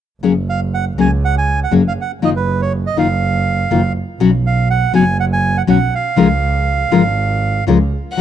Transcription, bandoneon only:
0.49 F5
0.74 F#5
1.00 G#5
1.25 F#5
1.38 G#5
1.64 F#5
1.88 F5
2.01 F#5
2.25 D#5
2.36 B4
2.62 C#5
2.87 D#5
2.99 F5
4.46 F5
4.70 F#5
4.95 G#5
5.20 F#5
5.33 G#5
5.57 F#5
5.70 F#5
5.95 F5

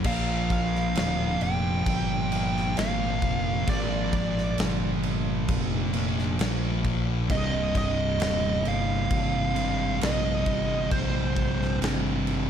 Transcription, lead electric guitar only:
0.06 F5
0.52 F5
1.43 G5
2.78 F5
3.69 D5
7.31 D#5
7.77 D#5
8.68 F5
10.03 D#5
10.92 C5

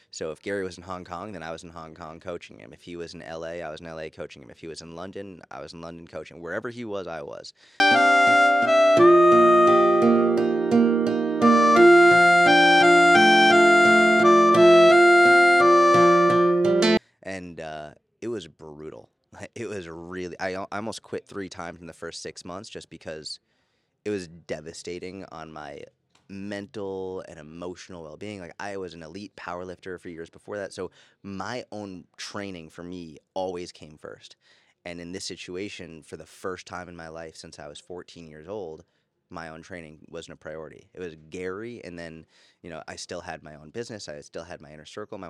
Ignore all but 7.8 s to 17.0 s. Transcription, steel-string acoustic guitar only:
Already playing: D4 G4
7.91 C4
8.27 D4
8.62 C4
8.97 F3
9.32 A#3
9.67 G4
10.02 A#3
10.37 D#4
10.71 A#3
11.07 D#4
11.42 A#3
11.76 F3
12.11 F3
12.46 D4
12.80 F3
13.15 A3
13.50 F3
13.85 A3
14.19 F3
14.54 F3
14.90 F3
15.25 C4
15.60 F3
15.94 F3
16.30 F3
16.65 G3
16.82 A3

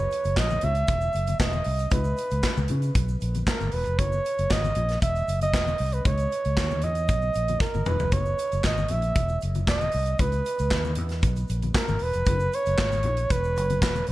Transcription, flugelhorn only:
Already playing: C#5
0.38 D#5
0.64 E5
1.41 D#5
1.93 B4
3.48 A#4
3.73 B4
3.99 C#5
4.52 D#5
5.02 E5
5.43 D#5
5.94 B4
6.06 C#5
6.84 D#5
7.61 A#4
7.87 B4
8.13 C#5
8.65 D#5
8.91 E5
9.69 D#5
10.20 B4
11.76 A#4
12.03 B4
12.55 C#5
13.31 B4
13.83 B4

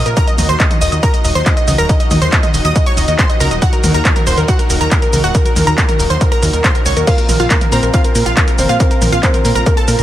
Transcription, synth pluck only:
0.06 A#4
0.17 A#4 A#5
0.27 D#5
0.38 D#5
0.49 C5 C6
0.60 D#5
0.70 D#5
0.81 D#5 D#6
0.92 D#5
1.03 A#4 A#5
1.14 D#5
1.25 D#5
1.35 C5 C6
1.46 D#5
1.57 D#5
1.68 D#5
1.78 A#4 A#5
1.89 D#5
2.00 D#5
2.11 D#5
2.22 C5 C6
2.33 D#5
2.43 D#5
2.54 D#5
2.65 D#5 D#6
2.76 D#5
2.86 C#5 C#6
2.97 D#5
3.08 D#5
3.19 C5 C6
3.30 D#5
3.40 A#4 A#5
3.51 D#5
3.62 F#4 F#5
3.73 A#4
3.84 A#4
3.94 A#4 A#5
4.05 A#4
4.16 A#4
4.27 C5 C6
4.38 A#4
4.48 F#4 F#5
4.59 A#4
4.70 A#4
4.81 A#4 A#5
4.92 A#4
5.02 A#4
5.13 A#4
5.24 F#4 F#5
5.35 A#4
5.46 A#4
5.56 A#4
5.67 A#4 A#5
5.78 A#4
5.89 A#4
5.99 A#4
6.10 C5 C6
6.21 A#4
6.32 A#4 A#5
6.42 A#4
6.53 A#4
6.64 C5 C6
6.75 A#4
6.86 C#5 C#6
6.97 A#4
7.07 F4 F5
7.18 A#4
7.29 A#4
7.40 F4 F5
7.51 A#4
7.61 A#4
7.72 A#4 A#5
7.83 A#4
7.94 F4 F5
8.05 A#4
8.15 A#4
8.26 F4 F5
8.37 A#4
8.48 A#4
8.59 A#4
8.69 F4 F5
8.80 A#4
8.91 A#4
9.02 A#4
9.12 F4 F5
9.23 A#4
9.34 A#4
9.45 A#4
9.55 A#4 A#5
9.66 A#4
9.77 A4 A5
9.88 A#4
9.99 A#4

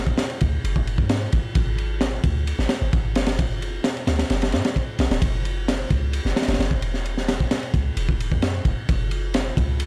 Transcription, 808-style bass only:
Already playing: F#1
0.42 D2
0.64 F#1
0.98 G#2
1.33 G#1
1.55 G#1
2.24 D2
2.59 G#1
2.82 G#1
2.93 G#1
3.16 F#1
4.07 D2
4.30 F#1
4.53 G#2
4.99 B1
5.11 D1
5.22 F#1
5.91 C#2
6.25 F#1
6.48 F#1
6.59 F#1
6.82 E1
7.74 C#2
7.97 E1
8.32 F#2
8.65 F#1
8.89 F#1
9.57 C#2

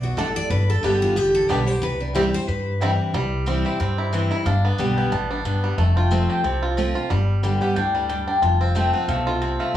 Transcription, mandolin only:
0.17 A3 F#4 D5 A5
0.83 B3 G4 D5 A5
1.49 B3 G4 D5 A5
2.14 C4 E4 C5 G5
2.80 C4 E4 C5 G5
3.79 C5
4.31 E5
4.46 F5
4.64 A4
4.79 D5
4.97 G5
5.12 A5
5.78 A5
5.96 G5
6.11 E5
6.29 G5
6.44 A5
7.61 F#5
7.76 G5
7.95 B4
8.09 D5
8.27 G5
8.42 A5
8.60 F5
8.75 G5
8.93 F#5
9.08 F5
9.26 A4
9.59 F5

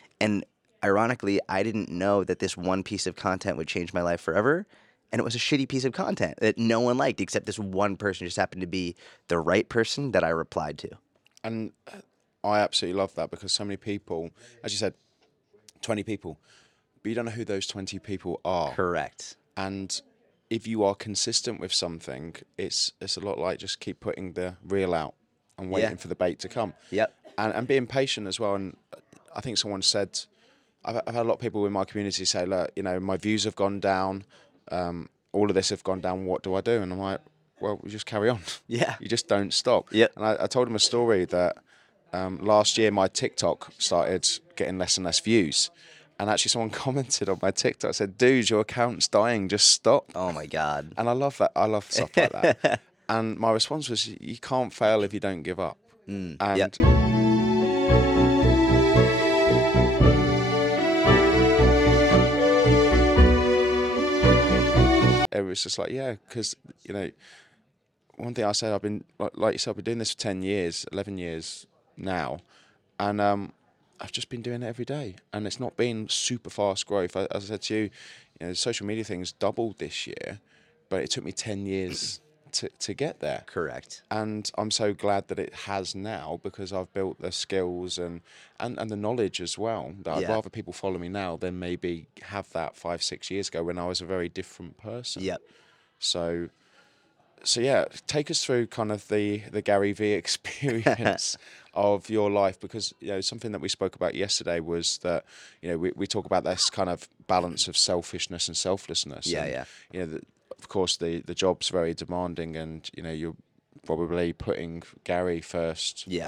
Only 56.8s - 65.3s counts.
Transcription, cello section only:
56.84 A3
57.62 C#4
58.42 E4
60.01 D4
60.79 E4
61.59 D4
62.38 D4
63.18 B3
63.97 D4
64.76 F#4

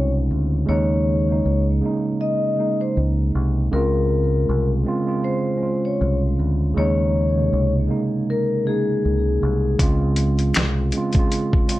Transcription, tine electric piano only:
Already playing: C#3 G#3 C4 C#4 D#4 F4
0.65 C#3 G#3 A#3
0.70 D#4
1.27 C#3 G#3 A#3
1.32 D#4
1.81 C#3 G#3 A#3
1.85 D#4
2.55 C#3 G#3 A#3
2.60 D#4
3.71 C#3 G#3 C4
3.76 F4
4.84 C#3 G#3 C4
4.89 F4
5.04 C#3 G#3 C4
5.09 F4
5.58 G#3 C#4
5.63 F4
6.74 C#3 G#3 A#3
6.80 D#4
7.34 C#3 G#3 A#3
7.39 C3
7.87 C#3 G#3 A#3
7.91 D#4
8.65 C#3 G#3 A#3
8.69 D#4
9.78 C#3 G#3 C4
9.83 F4
10.93 C#3 G#3 C4
10.97 F4
11.14 C#3 G#3 C4
11.19 F4
11.67 G#3 C4 C#4
11.72 F4

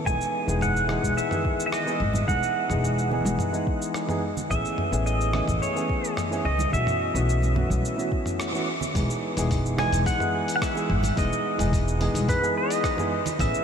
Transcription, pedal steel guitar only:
0.06 G#5
0.62 F#5
1.17 E5
1.66 E5
1.73 D#5
2.28 F#5
4.51 E5
5.06 D#5
5.62 C#5
6.45 D#5
6.73 E5
9.79 G#5
10.06 F#5
10.56 F#5
10.63 E5
11.18 D#5
12.29 B4
12.57 D#5
13.40 E5

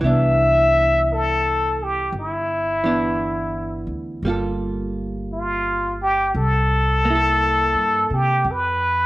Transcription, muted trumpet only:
0.05 E5
1.13 A4
1.83 G4
2.19 E4
5.33 F4
6.02 G4
6.36 A4
8.14 G4
8.51 B4

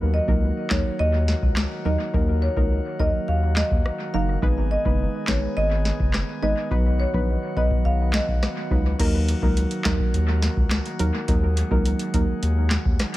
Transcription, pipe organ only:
Already playing: D#3 F#3 A#3 F#4
4.42 D#3 G#3 B3 G#4
6.71 F#3 F#4
9.00 D#3 F#3 A#3 F#4
11.28 G#3

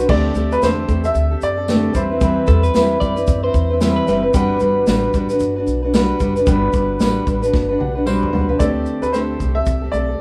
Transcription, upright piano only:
Already playing: C5
0.10 D5
0.52 B4
0.63 C5
1.05 E5
1.43 D5
1.96 C5
8.07 C5
8.59 D5
9.02 B4
9.12 C5
9.55 E5
9.92 D5

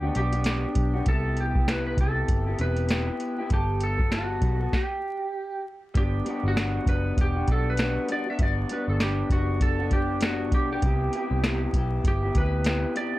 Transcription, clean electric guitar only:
0.02 B3 D4 F#4
0.15 G3 B3 D4 F#4
0.32 B3 D4 F#4
0.45 G3 B3 D4 F#4
0.66 B3 D4
0.94 B3 D4 F#4
1.07 C3 B3 E4 G4
1.55 B3 E4 G4
1.68 C3 B3 E4 G4
1.98 C3 B3 E4
2.02 G4
2.46 E4 G4
2.51 B3
2.59 C3 B3 E4 G4
2.89 C3 B3 E4 G4
3.07 B3 E4 G4
3.38 B3 E4 G4
3.50 G3 B3 A4
3.98 B3 F#4 A4
4.10 G3 B3 F#4 A4
4.41 G3 B3 F#4 A4
4.60 B3 F#4 A4
5.94 G3 B3 D4
6.25 G3 B3 D4 F#4
6.56 G3 B3 D4 F#4
6.85 G3 B3 D4
6.90 F#4
7.36 B3 D4 F#4
7.47 G3 B3 D4
7.51 F#4
7.79 G3 B3 D4 F#4
8.08 G3 B3 D4 F#4
8.26 B3 D4 F#4
8.39 G3 B3 D4 F#4
8.70 G3 B3 D4 F#4
8.99 G3 B3 D4
9.30 G3 B3 D4 F#4
9.79 B3 D4 F#4
9.90 G3 B3 D4
10.21 G3 B3 D4 F#4
10.51 G3 B3 D4 F#4
10.70 B3 D4 F#4
10.83 C3 B3 E4 G4
11.13 C3 B3 E4
11.17 G4
11.44 C3 B3 E4 G4
11.76 B3 E4 G4
12.23 B3 E4 G4
12.35 C3 B3 E4 G4
12.65 C3 B3 E4 G4
12.95 C3 B3 E4 G4
13.13 G4

